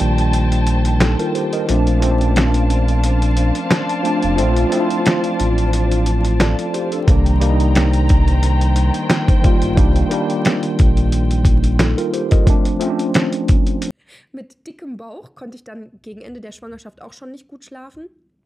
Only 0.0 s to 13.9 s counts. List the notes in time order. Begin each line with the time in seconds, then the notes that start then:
Already playing: D#3 G3 A#3 D4 F4 C5 G5 A5
0.00 A#1, closed hi-hat
0.18 closed hi-hat
0.33 closed hi-hat
0.52 closed hi-hat
0.67 closed hi-hat
0.85 closed hi-hat
1.00 D#4 A4, snare, closed hi-hat
1.19 F4 A#4, closed hi-hat
1.35 G4 C5, closed hi-hat
1.53 A#4 D#5, closed hi-hat
1.67 A#1 F3 A3 C4 D4 C5 F5 A5, closed hi-hat
1.87 closed hi-hat
2.00 F3 A3 C4 C#4, closed hi-hat
2.11 D4
2.21 closed hi-hat
2.36 snare, closed hi-hat
2.54 closed hi-hat
2.70 closed hi-hat
2.88 closed hi-hat
3.04 closed hi-hat
3.22 closed hi-hat
3.37 closed hi-hat
3.55 closed hi-hat
3.71 snare, closed hi-hat
3.89 closed hi-hat
4.02 F3 A3 C4, closed hi-hat
4.06 D4
4.22 F1, closed hi-hat
4.36 A#1 F3 A3 C4, closed hi-hat
4.40 F4
4.57 closed hi-hat
4.70 F3 A3 C4, closed hi-hat
4.74 E4
4.80 F4
4.91 closed hi-hat
5.06 snare, closed hi-hat
5.24 closed hi-hat
5.40 A1, closed hi-hat
5.58 closed hi-hat
5.73 closed hi-hat
5.91 closed hi-hat
6.06 closed hi-hat
6.25 closed hi-hat
6.40 A4 D5, snare, closed hi-hat
6.59 closed hi-hat
6.74 G4 C5, closed hi-hat
6.92 D4 A4, closed hi-hat
7.07 C2 D#3 G3 A#3 D4 C5 G5 A#5, kick, closed hi-hat
7.26 closed hi-hat
7.39 D#3 G3 A#3 D4, closed hi-hat
7.50 D#4
7.60 closed hi-hat
7.75 snare, closed hi-hat
7.93 closed hi-hat
8.09 kick, closed hi-hat
8.28 closed hi-hat
8.43 closed hi-hat
8.61 closed hi-hat
8.76 closed hi-hat
8.94 closed hi-hat
9.10 snare, closed hi-hat
9.28 kick, closed hi-hat
9.42 D#3 G3 A#3 F4, kick, closed hi-hat
9.62 G1, closed hi-hat
9.75 C2 D#3 G3 A#3 D4, kick, closed hi-hat
9.96 closed hi-hat
10.10 D#3 G3 A#3 D4, closed hi-hat
10.30 closed hi-hat
10.45 snare, closed hi-hat
10.63 closed hi-hat
10.79 A#1, kick, closed hi-hat
10.97 closed hi-hat
11.12 closed hi-hat
11.31 closed hi-hat
11.45 kick, closed hi-hat
11.64 closed hi-hat
11.79 D#4 A4, snare, closed hi-hat
11.98 F4 A#4, closed hi-hat
12.13 G4 C5, closed hi-hat
12.31 A#4 D#5, kick, closed hi-hat
12.46 F3 A3 C4 D4, kick, closed hi-hat
12.65 closed hi-hat
12.79 F3 A3 C4 C#4, closed hi-hat
12.89 D4
12.99 closed hi-hat
13.14 snare, closed hi-hat
13.33 closed hi-hat
13.48 kick, closed hi-hat
13.67 closed hi-hat
13.82 closed hi-hat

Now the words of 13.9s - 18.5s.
mit dickem Bauch konnte ich dann gegen Ende der Schwangerschaft auch schon nicht gut schlafen.